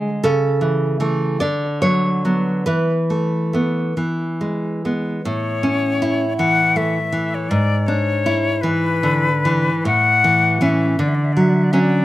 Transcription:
0.00 0.20 D3 medium
0.00 0.23 G#3 soft
0.23 1.39 C#3 medium
0.23 1.38 A4 medium
0.61 0.99 E3 soft
1.00 1.38 E3 soft
1.00 1.38 A3 medium
1.40 2.65 D3 medium
1.40 1.81 D5 medium
1.82 2.24 F#3 soft
1.82 2.65 C#5 medium
2.25 2.65 F#3 soft
2.25 2.65 B3 soft
2.66 3.92 E3 soft
2.66 3.92 B4 medium
3.10 3.52 A3 soft
3.53 3.93 A3 soft
3.53 3.93 B3 soft
3.97 5.19 E3 soft
4.41 4.84 G#3 soft
4.85 5.21 G#3 soft
4.85 5.21 B3 soft
5.24 7.46 A2 medium
5.24 6.33 C#5 medium
5.63 6.23 C#4 medium
6.02 6.60 E4 medium
6.38 6.97 E3 medium
6.38 6.78 F#5 loud
6.76 7.35 A3 medium
6.76 7.36 E5 medium
7.12 7.50 E3 medium
7.34 7.51 C#5 medium
7.49 9.81 G#2 medium
7.49 7.88 D5 loud
7.86 8.47 D4 medium
7.86 8.63 C#5 medium
8.26 8.87 E4 medium
8.61 9.27 E3 medium
8.61 9.84 B4 medium
9.03 9.69 D3 medium
9.45 9.85 E3 medium
9.85 10.96 A2 medium
9.85 10.64 F#5 loud
10.24 10.60 E3 medium
10.61 10.95 E3 medium
10.61 10.95 C#4 medium
10.61 11.02 E5 medium
10.99 12.05 D3 medium
10.99 11.10 D5 medium
11.08 11.16 E5 medium
11.14 11.26 D5 medium
11.24 11.34 E5 medium
11.33 11.42 D5 medium
11.37 11.72 F#3 medium
11.37 11.50 E5 medium
11.49 11.55 D5 medium
11.54 11.65 E5 medium
11.63 11.73 D5 medium
11.71 12.05 F#3 soft
11.71 12.05 C#4 medium
11.71 11.81 E5 medium
11.79 12.05 D5 medium

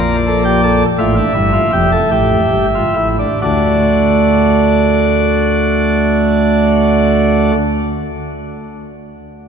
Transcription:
0.00 0.83 A#1 medium
0.00 0.84 A#2 medium
0.00 0.15 A#4 medium
0.00 0.83 D5 medium
0.27 0.43 A4 medium
0.45 0.60 G4 medium
0.64 0.85 A4 medium
0.99 1.21 A1 medium
0.99 1.21 A2 medium
0.99 1.14 F4 medium
0.99 3.08 E5 medium
1.16 1.32 D4 medium
1.35 1.58 G1 medium
1.35 1.59 G2 medium
1.35 1.51 E4 medium
1.53 1.70 F4 medium
1.73 1.97 F1 medium
1.73 1.97 F2 medium
1.73 1.90 G4 medium
1.92 2.10 A4 medium
2.11 2.37 A1 medium
2.11 2.37 A2 medium
2.11 2.66 G4 medium
2.53 2.80 G1 medium
2.53 2.81 G2 medium
2.75 2.94 F4 medium
2.96 3.25 A1 medium
2.96 3.24 A2 medium
2.96 3.16 E4 medium
3.19 3.39 D4 medium
3.42 7.51 D2 medium
3.42 7.52 D3 medium
3.42 7.54 A3 medium
3.42 7.55 D4 medium
3.42 7.52 F#4 medium
3.42 7.52 D5 medium

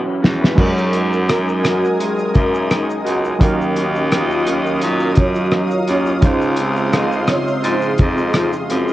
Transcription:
0.00 0.57 E3 medium
0.00 0.52 F#3 medium
0.00 0.53 C#4 medium
0.00 0.54 E4 medium
0.00 0.22 F#4 medium
0.00 0.54 G#4 medium
0.00 0.40 B4 medium
0.06 2.70 C#4 medium
0.22 0.51 E2 medium
0.22 0.93 F#4 medium
0.22 snare medium
0.41 0.65 B4 medium
0.41 snare medium
0.55 1.87 F#2 loud
0.55 3.40 F#3 medium
0.55 3.35 G#3 medium
0.55 3.36 C#4 medium
0.55 3.36 D#4 medium
0.55 3.37 F#4 medium
0.55 3.37 A#4 medium
0.55 6.18 D#5 medium
0.55 3.37 G#5 medium
0.55 3.37 D#6 medium
0.55 kick loud
0.55 crash loud
0.60 3.37 A#4 medium
0.78 shaker medium
0.93 1.63 F#4 medium
0.93 closed hi-hat medium
0.93 shaker medium
1.13 shaker medium
1.28 2.33 A#4 medium
1.28 cross-stick loud
1.28 closed hi-hat medium
1.28 shaker medium
1.48 shaker soft
1.63 3.04 F#4 medium
1.63 cross-stick medium
1.63 closed hi-hat medium
1.63 shaker medium
1.85 shaker medium
1.99 3.48 G#3 medium
1.99 closed hi-hat medium
1.99 shaker medium
2.19 shaker medium
2.34 2.92 F#2 loud
2.34 5.84 A#4 medium
2.34 kick medium
2.34 closed hi-hat soft
2.34 shaker medium
2.54 shaker medium
2.70 3.76 D#4 medium
2.70 cross-stick loud
2.70 closed hi-hat medium
2.70 shaker medium
2.90 shaker medium
3.05 3.33 C#2 medium
3.05 4.13 F#4 medium
3.05 closed hi-hat medium
3.05 shaker medium
3.25 shaker soft
3.39 4.78 D#2 loud
3.39 6.24 D#3 medium
3.39 6.18 F#3 medium
3.39 6.18 C#4 medium
3.39 6.19 D#4 medium
3.39 8.93 F5 medium
3.39 6.20 F5 medium
3.39 8.93 D#6 medium
3.39 kick loud
3.39 closed hi-hat medium
3.39 shaker medium
3.44 6.20 A#4 medium
3.61 shaker medium
3.76 4.48 C#4 medium
3.76 closed hi-hat medium
3.76 shaker medium
3.95 shaker soft
4.11 5.58 F4 medium
4.11 cross-stick loud
4.11 closed hi-hat medium
4.11 shaker medium
4.31 shaker soft
4.47 5.89 C#4 medium
4.47 closed hi-hat medium
4.47 shaker medium
4.66 shaker soft
4.81 5.19 A#2 loud
4.81 5.54 F#3 medium
4.81 closed hi-hat medium
4.81 shaker medium
5.00 5.17 C#4 medium
5.00 5.16 A#4 medium
5.00 shaker medium
5.15 5.74 F#2 loud
5.15 5.35 F4 medium
5.15 5.35 C#5 medium
5.15 kick medium
5.15 closed hi-hat soft
5.15 shaker medium
5.35 5.70 F#4 medium
5.35 5.69 D#5 medium
5.35 shaker medium
5.51 6.32 F#3 medium
5.51 cross-stick medium
5.51 closed hi-hat medium
5.51 shaker medium
5.70 6.20 F4 medium
5.70 6.19 C#5 medium
5.70 shaker medium
5.87 6.16 D#2 medium
5.87 6.59 C#4 medium
5.87 closed hi-hat medium
5.87 shaker medium
6.06 shaker medium
6.21 7.34 C#2 loud
6.21 8.93 C#3 medium
6.21 8.93 G#3 medium
6.21 8.93 D#4 medium
6.21 8.93 F4 medium
6.21 8.93 C6 medium
6.21 kick loud
6.21 closed hi-hat medium
6.21 shaker medium
6.26 8.93 C5 medium
6.42 shaker medium
6.56 7.29 C4 medium
6.56 closed hi-hat medium
6.56 shaker medium
6.76 shaker soft
6.92 7.98 D#4 medium
6.92 7.11 G#4 medium
6.92 7.11 F5 medium
6.92 cross-stick loud
6.92 closed hi-hat medium
6.92 shaker medium
7.11 7.27 D#5 medium
7.11 shaker soft
7.27 8.70 C4 medium
7.27 7.47 F4 medium
7.27 7.47 C#5 medium
7.27 cross-stick medium
7.27 closed hi-hat medium
7.27 shaker medium
7.47 7.62 D#5 medium
7.47 shaker soft
7.63 7.92 G#2 loud
7.63 8.34 F3 medium
7.63 7.82 D#4 medium
7.63 7.82 C5 medium
7.63 closed hi-hat medium
7.63 shaker medium
7.82 8.85 C4 medium
7.82 8.85 G#4 medium
7.82 shaker medium
7.98 8.56 F2 loud
7.98 8.93 D#4 medium
7.98 kick medium
7.98 closed hi-hat medium
7.98 shaker medium
8.18 shaker medium
8.34 8.93 F3 medium
8.34 cross-stick medium
8.34 closed hi-hat medium
8.34 shaker medium
8.53 shaker medium
8.70 8.93 F#2 medium
8.70 8.93 C4 medium
8.70 closed hi-hat medium
8.70 shaker medium
8.88 shaker soft

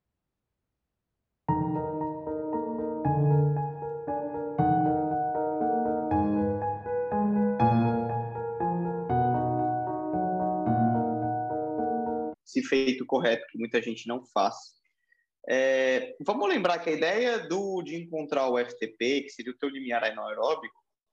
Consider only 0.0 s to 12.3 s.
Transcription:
1.48 1.74 D#3 medium
1.48 1.76 A#5 medium
1.75 2.03 D#4 soft
1.75 2.02 A#4 soft
2.01 2.28 A#5 soft
2.27 2.54 D#4 soft
2.27 2.54 A#4 soft
2.53 2.80 A#3 soft
2.53 2.80 A#5 soft
2.79 3.05 D#4 soft
2.79 3.05 A#4 soft
3.05 3.30 D3 soft
3.05 3.32 G#5 medium
3.31 3.58 A#4 soft
3.56 3.83 G#5 soft
3.82 4.09 A#4 soft
4.07 4.35 D4 soft
4.07 4.35 G#5 soft
4.34 4.60 A#4 soft
4.58 4.84 D#3 medium
4.58 4.86 F#5 medium
4.85 5.12 D#4 soft
4.85 5.12 A#4 soft
5.11 5.37 F#5 soft
5.35 5.62 D#4 soft
5.35 5.62 A#4 soft
5.60 5.87 A#3 soft
5.60 5.88 F#5 soft
5.85 6.11 D#4 soft
5.85 6.11 A#4 soft
6.11 6.36 G#2 medium
6.11 6.38 G#5 medium
6.36 6.63 B4 soft
6.62 6.88 G#5 medium
6.86 7.13 B4 medium
7.12 7.38 G#3 medium
7.12 7.37 G#5 medium
7.36 7.61 B4 medium
7.60 7.84 A#2 medium
7.60 7.86 G#5 medium
7.85 8.11 A#4 medium
8.09 8.36 G#5 medium
8.35 8.61 A#4 medium
8.60 8.86 F3 medium
8.60 8.86 G#5 medium
8.85 9.10 A#4 soft
9.10 9.34 B2 medium
9.10 9.36 F#5 medium
9.34 9.62 D#4 soft
9.34 9.62 F#4 soft
9.59 9.87 F#5 soft
9.87 10.14 D#4 soft
9.87 10.14 F#4 soft
10.13 10.41 F#3 soft
10.13 10.41 F#5 soft
10.39 10.67 D#4 soft
10.39 10.66 F#4 soft
10.66 10.93 A#2 medium
10.66 10.96 F#5 medium
10.94 11.24 D#4 soft
10.94 11.24 A#4 soft
11.22 11.52 F#5 soft
11.50 11.79 D#4 soft
11.50 11.79 A#4 soft
11.78 12.07 A#3 soft
11.78 12.07 F#5 soft
12.06 12.33 D#4 soft
12.06 12.33 A#4 soft

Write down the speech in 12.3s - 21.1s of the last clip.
Se feito correto, que muita gente não faz. É, vamos lembrar que a ideia do, de encontrar o FTP, que seria o teu limiar anaeróbico,